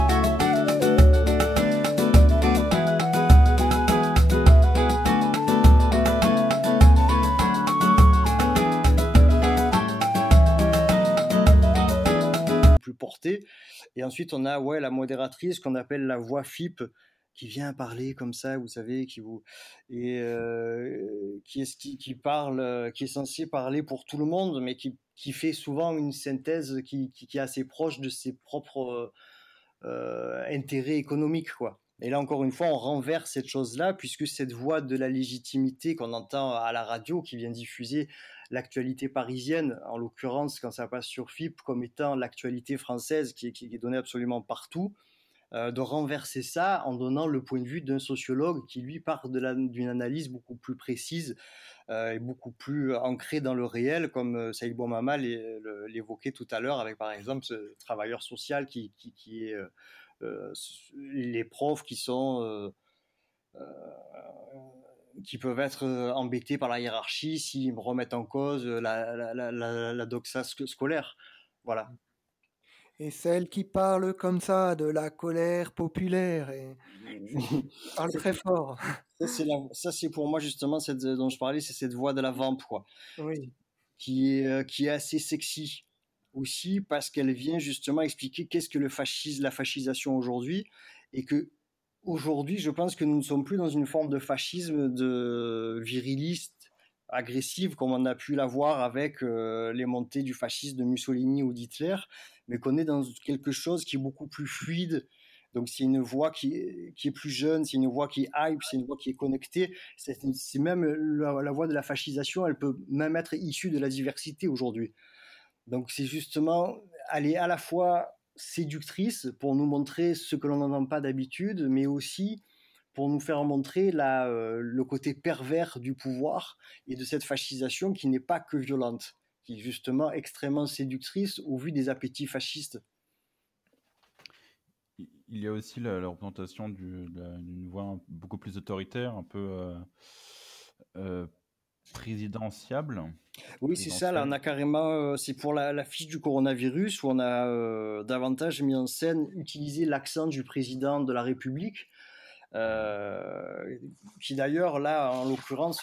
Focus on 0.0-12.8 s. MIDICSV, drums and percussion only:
0, 0, Header, 1, 4, 480
1, 0, Start_track
1, 0, Tempo, 583090
1, 321, Time_signature, 4, 2, 24, 8
1, 10511, End_track
2, 0, Start_track
2, 0, Title_t, "Pandeiro"
2, 77, Note_on_c, 9, 54, 72
2, 159, Note_off_c, 9, 54, 0
2, 196, Note_on_c, 9, 54, 59
2, 279, Note_off_c, 9, 54, 0
2, 331, Note_on_c, 9, 54, 78
2, 413, Note_off_c, 9, 54, 0
2, 457, Note_on_c, 9, 54, 35
2, 539, Note_off_c, 9, 54, 0
2, 563, Note_on_c, 9, 54, 72
2, 645, Note_off_c, 9, 54, 0
2, 674, Note_on_c, 9, 54, 66
2, 756, Note_off_c, 9, 54, 0
2, 810, Note_on_c, 9, 54, 73
2, 893, Note_off_c, 9, 54, 0
2, 936, Note_on_c, 9, 54, 38
2, 1019, Note_off_c, 9, 54, 0
2, 1045, Note_on_c, 9, 54, 67
2, 1127, Note_off_c, 9, 54, 0
2, 1154, Note_on_c, 9, 54, 61
2, 1236, Note_off_c, 9, 54, 0
2, 1288, Note_on_c, 9, 54, 80
2, 1370, Note_off_c, 9, 54, 0
2, 1412, Note_on_c, 9, 54, 36
2, 1494, Note_off_c, 9, 54, 0
2, 1519, Note_on_c, 9, 54, 67
2, 1601, Note_off_c, 9, 54, 0
2, 1628, Note_on_c, 9, 54, 62
2, 1711, Note_off_c, 9, 54, 0
2, 1762, Note_on_c, 9, 54, 86
2, 1844, Note_off_c, 9, 54, 0
2, 1883, Note_on_c, 9, 54, 33
2, 1965, Note_off_c, 9, 54, 0
2, 1991, Note_on_c, 9, 54, 62
2, 2074, Note_off_c, 9, 54, 0
2, 2098, Note_on_c, 9, 54, 56
2, 2181, Note_off_c, 9, 54, 0
2, 2234, Note_on_c, 9, 54, 82
2, 2316, Note_off_c, 9, 54, 0
2, 2360, Note_on_c, 9, 54, 35
2, 2443, Note_off_c, 9, 54, 0
2, 2466, Note_on_c, 9, 54, 74
2, 2549, Note_off_c, 9, 54, 0
2, 2580, Note_on_c, 9, 54, 66
2, 2662, Note_off_c, 9, 54, 0
2, 2714, Note_on_c, 9, 54, 78
2, 2796, Note_off_c, 9, 54, 0
2, 2845, Note_on_c, 9, 54, 38
2, 2927, Note_off_c, 9, 54, 0
2, 2946, Note_on_c, 9, 54, 69
2, 3029, Note_off_c, 9, 54, 0
2, 3056, Note_on_c, 9, 54, 61
2, 3138, Note_off_c, 9, 54, 0
2, 3194, Note_on_c, 9, 54, 87
2, 3277, Note_off_c, 9, 54, 0
2, 3320, Note_on_c, 9, 54, 34
2, 3402, Note_off_c, 9, 54, 0
2, 3426, Note_on_c, 9, 54, 73
2, 3509, Note_off_c, 9, 54, 0
2, 3537, Note_on_c, 9, 54, 60
2, 3619, Note_off_c, 9, 54, 0
2, 3675, Note_on_c, 9, 54, 81
2, 3757, Note_off_c, 9, 54, 0
2, 3805, Note_on_c, 9, 54, 35
2, 3887, Note_off_c, 9, 54, 0
2, 3912, Note_on_c, 9, 54, 69
2, 3995, Note_off_c, 9, 54, 0
2, 4029, Note_on_c, 9, 54, 62
2, 4112, Note_off_c, 9, 54, 0
2, 4162, Note_on_c, 9, 54, 75
2, 4244, Note_off_c, 9, 54, 0
2, 4291, Note_on_c, 9, 54, 35
2, 4374, Note_off_c, 9, 54, 0
2, 4395, Note_on_c, 9, 54, 71
2, 4477, Note_off_c, 9, 54, 0
2, 4510, Note_on_c, 9, 54, 59
2, 4593, Note_off_c, 9, 54, 0
2, 4644, Note_on_c, 9, 54, 81
2, 4727, Note_off_c, 9, 54, 0
2, 4774, Note_on_c, 9, 54, 38
2, 4857, Note_off_c, 9, 54, 0
2, 4873, Note_on_c, 9, 54, 69
2, 4955, Note_off_c, 9, 54, 0
2, 4986, Note_on_c, 9, 54, 60
2, 5068, Note_off_c, 9, 54, 0
2, 5121, Note_on_c, 9, 54, 89
2, 5203, Note_off_c, 9, 54, 0
2, 5244, Note_on_c, 9, 54, 33
2, 5326, Note_off_c, 9, 54, 0
2, 5356, Note_on_c, 9, 54, 72
2, 5438, Note_off_c, 9, 54, 0
2, 5464, Note_on_c, 9, 54, 59
2, 5547, Note_off_c, 9, 54, 0
2, 5605, Note_on_c, 9, 54, 88
2, 5687, Note_off_c, 9, 54, 0
2, 5731, Note_on_c, 9, 54, 32
2, 5813, Note_off_c, 9, 54, 0
2, 5837, Note_on_c, 9, 54, 65
2, 5920, Note_off_c, 9, 54, 0
2, 5954, Note_on_c, 9, 54, 56
2, 6036, Note_off_c, 9, 54, 0
2, 6084, Note_on_c, 9, 54, 75
2, 6166, Note_off_c, 9, 54, 0
2, 6209, Note_on_c, 9, 54, 37
2, 6291, Note_off_c, 9, 54, 0
2, 6316, Note_on_c, 9, 54, 75
2, 6398, Note_off_c, 9, 54, 0
2, 6429, Note_on_c, 9, 54, 65
2, 6512, Note_off_c, 9, 54, 0
2, 6570, Note_on_c, 9, 54, 87
2, 6652, Note_off_c, 9, 54, 0
2, 6696, Note_on_c, 9, 54, 39
2, 6778, Note_off_c, 9, 54, 0
2, 6802, Note_on_c, 9, 54, 70
2, 6885, Note_off_c, 9, 54, 0
2, 6913, Note_on_c, 9, 54, 64
2, 6995, Note_off_c, 9, 54, 0
2, 7047, Note_on_c, 9, 54, 83
2, 7130, Note_off_c, 9, 54, 0
2, 7177, Note_on_c, 9, 54, 36
2, 7259, Note_off_c, 9, 54, 0
2, 7281, Note_on_c, 9, 54, 76
2, 7363, Note_off_c, 9, 54, 0
2, 7392, Note_on_c, 9, 54, 62
2, 7475, Note_off_c, 9, 54, 0
2, 7533, Note_on_c, 9, 54, 84
2, 7615, Note_off_c, 9, 54, 0
2, 7659, Note_on_c, 9, 54, 34
2, 7741, Note_off_c, 9, 54, 0
2, 7768, Note_on_c, 9, 54, 74
2, 7851, Note_off_c, 9, 54, 0
2, 7880, Note_on_c, 9, 54, 61
2, 7962, Note_off_c, 9, 54, 0
2, 8011, Note_on_c, 9, 54, 79
2, 8094, Note_off_c, 9, 54, 0
2, 8136, Note_on_c, 9, 54, 33
2, 8219, Note_off_c, 9, 54, 0
2, 8244, Note_on_c, 9, 54, 75
2, 8326, Note_off_c, 9, 54, 0
2, 8356, Note_on_c, 9, 54, 63
2, 8439, Note_off_c, 9, 54, 0
2, 8488, Note_on_c, 9, 54, 75
2, 8570, Note_off_c, 9, 54, 0
2, 8612, Note_on_c, 9, 54, 36
2, 8695, Note_off_c, 9, 54, 0
2, 8717, Note_on_c, 9, 54, 67
2, 8799, Note_off_c, 9, 54, 0
2, 8836, Note_on_c, 9, 54, 61
2, 8919, Note_off_c, 9, 54, 0
2, 8964, Note_on_c, 9, 54, 85
2, 9046, Note_off_c, 9, 54, 0
2, 9095, Note_on_c, 9, 54, 36
2, 9178, Note_off_c, 9, 54, 0
2, 9198, Note_on_c, 9, 54, 69
2, 9280, Note_off_c, 9, 54, 0
2, 9304, Note_on_c, 9, 54, 65
2, 9387, Note_off_c, 9, 54, 0
2, 9440, Note_on_c, 9, 54, 82
2, 9522, Note_off_c, 9, 54, 0
2, 9569, Note_on_c, 9, 54, 33
2, 9651, Note_off_c, 9, 54, 0
2, 9676, Note_on_c, 9, 54, 69
2, 9758, Note_off_c, 9, 54, 0
2, 9784, Note_on_c, 9, 54, 60
2, 9866, Note_off_c, 9, 54, 0
2, 9925, Note_on_c, 9, 54, 80
2, 10007, Note_off_c, 9, 54, 0
2, 10050, Note_on_c, 9, 54, 36
2, 10132, Note_off_c, 9, 54, 0
2, 10156, Note_on_c, 9, 54, 72
2, 10238, Note_off_c, 9, 54, 0
2, 10265, Note_on_c, 9, 54, 63
2, 10347, Note_off_c, 9, 54, 0
2, 10399, Note_on_c, 9, 54, 83
2, 10481, Note_off_c, 9, 54, 0
2, 10511, End_track
3, 0, Start_track
3, 0, Title_t, "Tamborim"
3, 331, Note_on_c, 9, 60, 81
3, 413, Note_off_c, 9, 60, 0
3, 563, Note_on_c, 9, 60, 80
3, 645, Note_off_c, 9, 60, 0
3, 810, Note_on_c, 9, 60, 77
3, 893, Note_off_c, 9, 60, 0
3, 1154, Note_on_c, 9, 60, 89
3, 1236, Note_off_c, 9, 60, 0
3, 1288, Note_on_c, 9, 60, 86
3, 1370, Note_off_c, 9, 60, 0
3, 1519, Note_on_c, 9, 60, 85
3, 1601, Note_off_c, 9, 60, 0
3, 1762, Note_on_c, 9, 60, 84
3, 1844, Note_off_c, 9, 60, 0
3, 2234, Note_on_c, 9, 60, 86
3, 2316, Note_off_c, 9, 60, 0
3, 2466, Note_on_c, 9, 60, 81
3, 2549, Note_off_c, 9, 60, 0
3, 2714, Note_on_c, 9, 60, 70
3, 2796, Note_off_c, 9, 60, 0
3, 3056, Note_on_c, 9, 60, 89
3, 3138, Note_off_c, 9, 60, 0
3, 3194, Note_on_c, 9, 60, 86
3, 3277, Note_off_c, 9, 60, 0
3, 3426, Note_on_c, 9, 60, 88
3, 3509, Note_off_c, 9, 60, 0
3, 3675, Note_on_c, 9, 60, 87
3, 3757, Note_off_c, 9, 60, 0
3, 4162, Note_on_c, 9, 60, 73
3, 4244, Note_off_c, 9, 60, 0
3, 4395, Note_on_c, 9, 60, 85
3, 4477, Note_off_c, 9, 60, 0
3, 4644, Note_on_c, 9, 60, 77
3, 4727, Note_off_c, 9, 60, 0
3, 4986, Note_on_c, 9, 60, 91
3, 5068, Note_off_c, 9, 60, 0
3, 5121, Note_on_c, 9, 60, 88
3, 5203, Note_off_c, 9, 60, 0
3, 5356, Note_on_c, 9, 60, 87
3, 5438, Note_off_c, 9, 60, 0
3, 5605, Note_on_c, 9, 60, 83
3, 5687, Note_off_c, 9, 60, 0
3, 6084, Note_on_c, 9, 60, 79
3, 6166, Note_off_c, 9, 60, 0
3, 6316, Note_on_c, 9, 60, 80
3, 6398, Note_off_c, 9, 60, 0
3, 6570, Note_on_c, 9, 60, 84
3, 6652, Note_off_c, 9, 60, 0
3, 6913, Note_on_c, 9, 60, 87
3, 6995, Note_off_c, 9, 60, 0
3, 7047, Note_on_c, 9, 60, 91
3, 7130, Note_off_c, 9, 60, 0
3, 7281, Note_on_c, 9, 60, 83
3, 7363, Note_off_c, 9, 60, 0
3, 7533, Note_on_c, 9, 60, 90
3, 7615, Note_off_c, 9, 60, 0
3, 8011, Note_on_c, 9, 60, 81
3, 8094, Note_off_c, 9, 60, 0
3, 8244, Note_on_c, 9, 60, 92
3, 8326, Note_off_c, 9, 60, 0
3, 8488, Note_on_c, 9, 60, 84
3, 8570, Note_off_c, 9, 60, 0
3, 8836, Note_on_c, 9, 60, 82
3, 8919, Note_off_c, 9, 60, 0
3, 8964, Note_on_c, 9, 60, 93
3, 9046, Note_off_c, 9, 60, 0
3, 9198, Note_on_c, 9, 60, 82
3, 9280, Note_off_c, 9, 60, 0
3, 9440, Note_on_c, 9, 60, 93
3, 9522, Note_off_c, 9, 60, 0
3, 9925, Note_on_c, 9, 60, 85
3, 10007, Note_off_c, 9, 60, 0
3, 10156, Note_on_c, 9, 60, 89
3, 10238, Note_off_c, 9, 60, 0
3, 10399, Note_on_c, 9, 60, 80
3, 10481, Note_off_c, 9, 60, 0
3, 10511, End_track
4, 0, Start_track
4, 0, Title_t, "Drums"
4, 77, Note_on_c, 9, 82, 67
4, 159, Note_off_c, 9, 82, 0
4, 196, Note_on_c, 9, 82, 89
4, 279, Note_off_c, 9, 82, 0
4, 331, Note_on_c, 9, 82, 78
4, 331, Note_on_c, 9, 87, 56
4, 413, Note_off_c, 9, 82, 0
4, 413, Note_off_c, 9, 87, 0
4, 457, Note_on_c, 9, 82, 39
4, 539, Note_off_c, 9, 82, 0
4, 563, Note_on_c, 9, 82, 71
4, 645, Note_off_c, 9, 82, 0
4, 674, Note_on_c, 9, 82, 90
4, 756, Note_off_c, 9, 82, 0
4, 810, Note_on_c, 9, 82, 76
4, 810, Note_on_c, 9, 87, 103
4, 893, Note_off_c, 9, 82, 0
4, 893, Note_off_c, 9, 87, 0
4, 936, Note_on_c, 9, 82, 38
4, 1019, Note_off_c, 9, 82, 0
4, 1045, Note_on_c, 9, 82, 66
4, 1127, Note_off_c, 9, 82, 0
4, 1154, Note_on_c, 9, 82, 80
4, 1236, Note_off_c, 9, 82, 0
4, 1288, Note_on_c, 9, 82, 90
4, 1288, Note_on_c, 9, 87, 63
4, 1370, Note_off_c, 9, 82, 0
4, 1370, Note_off_c, 9, 87, 0
4, 1412, Note_on_c, 9, 82, 33
4, 1494, Note_off_c, 9, 82, 0
4, 1519, Note_on_c, 9, 82, 74
4, 1601, Note_off_c, 9, 82, 0
4, 1628, Note_on_c, 9, 82, 91
4, 1711, Note_off_c, 9, 82, 0
4, 1762, Note_on_c, 9, 82, 85
4, 1762, Note_on_c, 9, 87, 103
4, 1844, Note_off_c, 9, 82, 0
4, 1844, Note_off_c, 9, 87, 0
4, 1883, Note_on_c, 9, 82, 35
4, 1965, Note_off_c, 9, 82, 0
4, 1991, Note_on_c, 9, 82, 66
4, 2074, Note_off_c, 9, 82, 0
4, 2098, Note_on_c, 9, 82, 77
4, 2181, Note_off_c, 9, 82, 0
4, 2234, Note_on_c, 9, 82, 72
4, 2234, Note_on_c, 9, 87, 62
4, 2316, Note_off_c, 9, 82, 0
4, 2316, Note_off_c, 9, 87, 0
4, 2360, Note_on_c, 9, 82, 36
4, 2443, Note_off_c, 9, 82, 0
4, 2580, Note_on_c, 9, 82, 82
4, 2662, Note_off_c, 9, 82, 0
4, 2714, Note_on_c, 9, 82, 81
4, 2714, Note_on_c, 9, 87, 104
4, 2796, Note_off_c, 9, 82, 0
4, 2796, Note_off_c, 9, 87, 0
4, 2845, Note_on_c, 9, 82, 37
4, 2927, Note_off_c, 9, 82, 0
4, 2946, Note_on_c, 9, 82, 68
4, 3029, Note_off_c, 9, 82, 0
4, 3056, Note_on_c, 9, 82, 84
4, 3138, Note_off_c, 9, 82, 0
4, 3194, Note_on_c, 9, 82, 84
4, 3194, Note_on_c, 9, 87, 61
4, 3277, Note_off_c, 9, 82, 0
4, 3277, Note_off_c, 9, 87, 0
4, 3320, Note_on_c, 9, 82, 34
4, 3402, Note_off_c, 9, 82, 0
4, 3426, Note_on_c, 9, 82, 70
4, 3426, Note_on_c, 9, 87, 75
4, 3509, Note_off_c, 9, 82, 0
4, 3509, Note_off_c, 9, 87, 0
4, 3537, Note_on_c, 9, 82, 84
4, 3619, Note_off_c, 9, 82, 0
4, 3675, Note_on_c, 9, 82, 79
4, 3675, Note_on_c, 9, 87, 113
4, 3757, Note_off_c, 9, 82, 0
4, 3757, Note_off_c, 9, 87, 0
4, 3805, Note_on_c, 9, 82, 35
4, 3887, Note_off_c, 9, 82, 0
4, 4029, Note_on_c, 9, 82, 78
4, 4112, Note_off_c, 9, 82, 0
4, 4162, Note_on_c, 9, 82, 83
4, 4162, Note_on_c, 9, 87, 62
4, 4244, Note_off_c, 9, 82, 0
4, 4244, Note_off_c, 9, 87, 0
4, 4291, Note_on_c, 9, 82, 35
4, 4374, Note_off_c, 9, 82, 0
4, 4395, Note_on_c, 9, 82, 68
4, 4477, Note_off_c, 9, 82, 0
4, 4510, Note_on_c, 9, 82, 85
4, 4593, Note_off_c, 9, 82, 0
4, 4644, Note_on_c, 9, 82, 76
4, 4644, Note_on_c, 9, 87, 102
4, 4727, Note_off_c, 9, 82, 0
4, 4727, Note_off_c, 9, 87, 0
4, 4774, Note_on_c, 9, 82, 36
4, 4857, Note_off_c, 9, 82, 0
4, 4986, Note_on_c, 9, 82, 81
4, 5068, Note_off_c, 9, 82, 0
4, 5121, Note_on_c, 9, 82, 92
4, 5121, Note_on_c, 9, 87, 63
4, 5203, Note_off_c, 9, 82, 0
4, 5203, Note_off_c, 9, 87, 0
4, 5244, Note_on_c, 9, 82, 33
4, 5326, Note_off_c, 9, 82, 0
4, 5464, Note_on_c, 9, 82, 77
4, 5547, Note_off_c, 9, 82, 0
4, 5605, Note_on_c, 9, 82, 87
4, 5605, Note_on_c, 9, 87, 109
4, 5687, Note_off_c, 9, 82, 0
4, 5687, Note_off_c, 9, 87, 0
4, 5731, Note_on_c, 9, 82, 31
4, 5813, Note_off_c, 9, 82, 0
4, 5954, Note_on_c, 9, 82, 81
4, 6036, Note_off_c, 9, 82, 0
4, 6084, Note_on_c, 9, 82, 78
4, 6084, Note_on_c, 9, 87, 58
4, 6166, Note_off_c, 9, 82, 0
4, 6166, Note_off_c, 9, 87, 0
4, 6209, Note_on_c, 9, 82, 37
4, 6291, Note_off_c, 9, 82, 0
4, 6316, Note_on_c, 9, 82, 72
4, 6398, Note_off_c, 9, 82, 0
4, 6429, Note_on_c, 9, 82, 84
4, 6512, Note_off_c, 9, 82, 0
4, 6570, Note_on_c, 9, 82, 85
4, 6570, Note_on_c, 9, 87, 103
4, 6652, Note_off_c, 9, 82, 0
4, 6652, Note_off_c, 9, 87, 0
4, 6696, Note_on_c, 9, 82, 39
4, 6778, Note_off_c, 9, 82, 0
4, 6802, Note_on_c, 9, 82, 72
4, 6885, Note_off_c, 9, 82, 0
4, 6913, Note_on_c, 9, 82, 96
4, 6995, Note_off_c, 9, 82, 0
4, 7047, Note_on_c, 9, 82, 94
4, 7047, Note_on_c, 9, 87, 66
4, 7130, Note_off_c, 9, 82, 0
4, 7130, Note_off_c, 9, 87, 0
4, 7177, Note_on_c, 9, 82, 33
4, 7259, Note_off_c, 9, 82, 0
4, 7281, Note_on_c, 9, 82, 70
4, 7281, Note_on_c, 9, 87, 77
4, 7363, Note_off_c, 9, 82, 0
4, 7363, Note_off_c, 9, 87, 0
4, 7392, Note_on_c, 9, 82, 89
4, 7475, Note_off_c, 9, 82, 0
4, 7533, Note_on_c, 9, 82, 84
4, 7533, Note_on_c, 9, 87, 109
4, 7615, Note_off_c, 9, 82, 0
4, 7615, Note_off_c, 9, 87, 0
4, 7659, Note_on_c, 9, 82, 36
4, 7741, Note_off_c, 9, 82, 0
4, 7880, Note_on_c, 9, 82, 89
4, 7962, Note_off_c, 9, 82, 0
4, 8011, Note_on_c, 9, 82, 72
4, 8011, Note_on_c, 9, 87, 60
4, 8094, Note_off_c, 9, 82, 0
4, 8094, Note_off_c, 9, 87, 0
4, 8136, Note_on_c, 9, 82, 34
4, 8219, Note_off_c, 9, 82, 0
4, 8244, Note_on_c, 9, 82, 70
4, 8326, Note_off_c, 9, 82, 0
4, 8356, Note_on_c, 9, 82, 87
4, 8439, Note_off_c, 9, 82, 0
4, 8488, Note_on_c, 9, 82, 83
4, 8488, Note_on_c, 9, 87, 98
4, 8570, Note_off_c, 9, 82, 0
4, 8570, Note_off_c, 9, 87, 0
4, 8612, Note_on_c, 9, 82, 35
4, 8695, Note_off_c, 9, 82, 0
4, 8717, Note_on_c, 9, 82, 66
4, 8799, Note_off_c, 9, 82, 0
4, 8836, Note_on_c, 9, 82, 85
4, 8919, Note_off_c, 9, 82, 0
4, 8964, Note_on_c, 9, 82, 82
4, 8964, Note_on_c, 9, 87, 62
4, 9046, Note_off_c, 9, 82, 0
4, 9046, Note_off_c, 9, 87, 0
4, 9095, Note_on_c, 9, 82, 33
4, 9178, Note_off_c, 9, 82, 0
4, 9304, Note_on_c, 9, 82, 83
4, 9387, Note_off_c, 9, 82, 0
4, 9440, Note_on_c, 9, 82, 90
4, 9440, Note_on_c, 9, 87, 106
4, 9522, Note_off_c, 9, 82, 0
4, 9522, Note_off_c, 9, 87, 0
4, 9569, Note_on_c, 9, 82, 35
4, 9651, Note_off_c, 9, 82, 0
4, 9784, Note_on_c, 9, 82, 84
4, 9866, Note_off_c, 9, 82, 0
4, 9925, Note_on_c, 9, 82, 80
4, 9925, Note_on_c, 9, 87, 60
4, 10007, Note_off_c, 9, 82, 0
4, 10007, Note_off_c, 9, 87, 0
4, 10050, Note_on_c, 9, 82, 35
4, 10132, Note_off_c, 9, 82, 0
4, 10156, Note_on_c, 9, 82, 73
4, 10238, Note_off_c, 9, 82, 0
4, 10265, Note_on_c, 9, 82, 85
4, 10347, Note_off_c, 9, 82, 0
4, 10399, Note_on_c, 9, 82, 74
4, 10399, Note_on_c, 9, 87, 96
4, 10481, Note_off_c, 9, 82, 0
4, 10481, Note_off_c, 9, 87, 0
4, 10511, End_track
0, 0, End_of_file